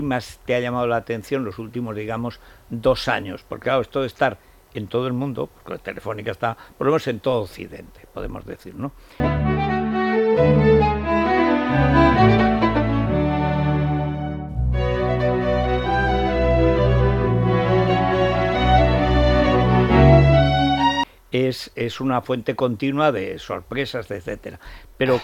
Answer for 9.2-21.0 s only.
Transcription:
Already playing: double bass section D2, cello section D3, viola section B3
9.23 violin section E4
9.46 viola section A3, violin section F#4
9.58 violin section G4
9.69 violin section F#4
9.91 violin section F#4
10.14 violin section A4
10.36 double bass section D2, cello section D3, viola section G#3, violin section B4 E5
10.58 violin section A4
10.80 violin section G#4
11.03 violin section E4
11.25 viola section B3, violin section F#4
11.38 violin section E4
11.48 violin section D4
11.70 double bass section C#2, cello section C#3, violin section G5
11.93 violin section E4
12.16 double bass section A1, cello section A2, viola section A3, violin section F#4 D5
12.28 violin section G4
12.38 violin section F#4
12.61 double bass section A1, cello section A2, violin section E4 E5
12.74 violin section D4
12.85 violin section C#4
13.08 double bass section D2, cello section D3, viola section F#3, violin section D4 F#5
14.50 double bass section B1
14.73 viola section F#3 B3, violin section F#4 B4 C#5
14.96 double bass section B1, cello section F#4, violin section D5
15.08 violin section E5
15.19 viola section F#3 B3, violin section F#4 B4 D5
15.41 double bass section B1, cello section F#4, violin section D5
15.64 viola section F#3 B3, violin section F#4 B4 F#5
15.86 double bass section B1, viola section G3 B3, cello section E4, violin section E4 B4 G5
16.09 viola section G3 B3, violin section E4 B4 F#5
16.32 double bass section B1, violin section E5
16.54 viola section G3 B3, violin section E4 B4
16.77 double bass section B1, cello section G4, violin section D5
16.88 violin section C#5
16.99 viola section G3 B3, violin section E4 B4
17.21 double bass section A#1, cello section F#4
17.44 viola section F#3 C#4, violin section E4 F#4 B4
17.66 double bass section A#1, violin section C#5
17.78 violin section D5
17.88 viola section F#3 C#4, violin section E4 F#4 C#5
18.11 double bass section A#1, violin section C#5
18.33 viola section F#3 C#4, violin section E4 F#4 E5
18.55 double bass section B1, viola section F#3 B3, cello section D4, violin section D4 F#4 F#5
18.77 viola section F#3 B3, violin section D4 F#4 E5
19.00 double bass section B1, violin section D5
19.23 viola section F#3 B3, violin section D4 F#4
19.45 double bass section B1, cello section F#4, violin section C#5
19.57 violin section B4
19.67 viola section F#3 B3, violin section D4 F#4 A4
19.89 double bass section C#2, viola section F#3 A#3, violin section C#4 F#4 E5, cello section E4
20.34 cello section C#4, violin section F#5
20.80 violin section A#5

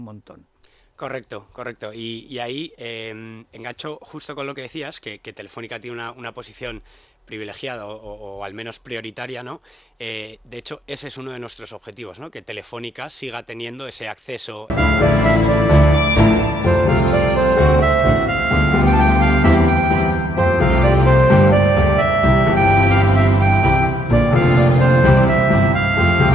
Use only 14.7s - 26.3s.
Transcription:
14.76 grand piano D2 D3 F3 A3 E4, double bass D2, string section F3 D4 E4, bandoneon F5
14.99 double bass A1, grand piano A1 A2 D3 F3 A3 E4, string section F3 D4 E4, bandoneon D5
15.25 bandoneon E5
15.48 bandoneon D5
15.69 double bass D2, grand piano D2 D3 F3 A3 E4, string section F3 D4 E4
15.94 violin section D6
16.16 grand piano A1 A2 D3 F3 A3 E4, double bass A1, string section F3 D4 E4, violin section A#5
16.29 violin section A5
16.64 double bass F2, grand piano F2 C3 F3 A3 F4, string section A3 C4 F4, bandoneon C5
16.85 double bass C2, grand piano C2 C3 F3 A3, string section A3 C4 F4, bandoneon F5
16.89 grand piano F4
17.12 bandoneon D5
17.36 bandoneon C5
17.57 grand piano D2 D3 A3 C4 F#4, double bass D2, string section C4 D4 F#4
17.82 bandoneon E5
18.04 grand piano A1 A2 D3 A3 C4 F#4, double bass A1, string section C4 D4 F#4
18.28 bandoneon F5
18.50 double bass D2, grand piano D2 D3 G3 B3 F4, string section B3 F4 G4
18.73 double bass D2, grand piano D2 D3 G3 B3 F4, string section B3 F4 G4
18.87 bandoneon G5
18.93 bandoneon A5
18.99 bandoneon G5
19.21 bandoneon F5
19.43 double bass E2, grand piano E2 E3 G3 C4 G4, string section C4 E4 G4, bandoneon E5
19.67 bandoneon G5
19.90 grand piano E2 E3 G3 C4 G4, double bass E2, string section C4 E4 G4
20.37 double bass F2, grand piano F2 F3 A3 C4 G4, string section A3 F4 G4, bandoneon C5
20.59 double bass C2, grand piano C2 C3 F3 A3 C4 G4, string section A3 F4 G4, bandoneon F5
20.83 bandoneon D5
21.06 bandoneon C5
21.29 double bass G1, grand piano G1 G2 D3 G3 A#3 G4, string section A#3 D4 G4
21.52 bandoneon D5
21.76 double bass D2, grand piano D2 D3 G3 A#3 G4, string section A#3 D4 G4
21.98 bandoneon E5
22.23 double bass C2, grand piano C2 C3 E3 G3 C4 G4, string section C4 E4 G4
22.45 double bass G1, grand piano G1 G2 E3 G3 C4, string section C4 E4 G4
22.49 grand piano G4
22.56 bandoneon G5
22.91 bandoneon F5
23.16 bandoneon E5
23.41 bandoneon G5
23.63 double bass C2, grand piano C2 C3 E3 G3 C4 G4, string section C4 E4 G4
24.10 double bass A#1, grand piano A#1 A#2 D3 F3 A#3 F4, string section A#3 D4 F4, bandoneon D5
24.31 grand piano F1 F2 D3 F3 A#3, double bass F1, string section A#3 D4 F4, bandoneon F5
24.35 grand piano F4
24.57 bandoneon D5
24.80 bandoneon C5
25.04 double bass C2, grand piano C2 C3 E3 G3 C4 G4, string section C4 E4 G4
25.29 bandoneon E5
25.50 grand piano G1 G2 E3 G3 C4 G4, double bass G1, string section C4 E4 G4
25.75 bandoneon F5
25.97 grand piano F2 F3 A3 C4 G4, double bass F2, string section A3 F4 G4
26.18 grand piano C2 C3 F3 A3 C4 G4, double bass C2, string section A3 F4 G4

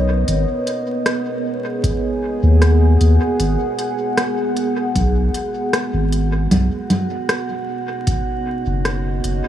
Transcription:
Already playing: sub bass B1, ambient pad B3 A#4 C#5 D#5
0.28 sub bass G#1, closed hi-hat
0.67 closed hi-hat
0.94 ambient pad G#4
1.06 cross-stick, closed hi-hat
1.84 ambient pad F#5, kick, closed hi-hat
2.43 sub bass D#2
2.62 cross-stick, closed hi-hat
3.01 sub bass D#2, closed hi-hat
3.39 sub bass G#1, closed hi-hat
3.79 closed hi-hat
4.17 cross-stick, closed hi-hat
4.57 closed hi-hat
4.95 sub bass B1, kick, closed hi-hat
5.34 closed hi-hat
5.73 cross-stick, closed hi-hat
5.94 sub bass G#1
6.12 closed hi-hat
6.51 sub bass B1, ambient pad B3, synth texture F#4, closed hi-hat, low conga
6.88 ambient pad C#5, closed hi-hat, low conga
7.15 ambient pad A#4 D#5
7.29 cross-stick, closed hi-hat
8.07 kick, closed hi-hat
8.66 sub bass F#1
8.85 cross-stick, closed hi-hat
9.24 sub bass F#1, closed hi-hat

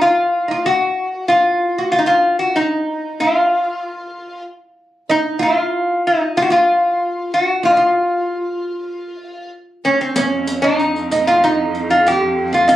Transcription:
0.01 resonator guitar played with a steel bar F4, oud F4
0.48 oud D#4 F4
0.66 oud F#4, resonator guitar played with a steel bar F#4
1.28 resonator guitar played with a steel bar F4, oud F4
1.78 oud F#4
1.92 resonator guitar played with a steel bar F4, oud F4
1.99 resonator guitar played with a steel bar D#4
2.06 oud F4, resonator guitar played with a steel bar F4
2.39 resonator guitar played with a steel bar F#4
2.56 resonator guitar played with a steel bar D#4, oud D#4
3.20 resonator guitar played with a steel bar F4, oud F4
5.10 oud D#4, resonator guitar played with a steel bar D#4
5.39 oud F4, resonator guitar played with a steel bar F4
6.07 resonator guitar played with a steel bar D#4
6.37 oud F4, resonator guitar played with a steel bar F4
6.42 resonator guitar played with a steel bar F#4
6.50 oud F4, resonator guitar played with a steel bar F4
7.34 resonator guitar played with a steel bar F#4
7.63 oud F4, resonator guitar played with a steel bar F4
7.70 oud D#4
7.77 oud F4
9.85 resonator guitar played with a steel bar C#4, oud C#4
10.01 resonator guitar played with a steel bar C4
10.16 cello F2, resonator guitar played with a steel bar C#4, oud C#4, riq
10.47 riq
10.62 resonator guitar played with a steel bar D#4, oud D#4
10.79 riq
10.96 riq
11.11 oud D#4, riq
11.27 resonator guitar played with a steel bar F4, oud F4, riq
11.44 resonator guitar played with a steel bar D#4, oud D#4
11.75 riq
11.90 resonator guitar played with a steel bar F4, riq
12.07 resonator guitar played with a steel bar G4, oud G4, riq
12.53 oud F4, resonator guitar played with a steel bar F4, riq
12.68 oud D#4, resonator guitar played with a steel bar D#4, riq

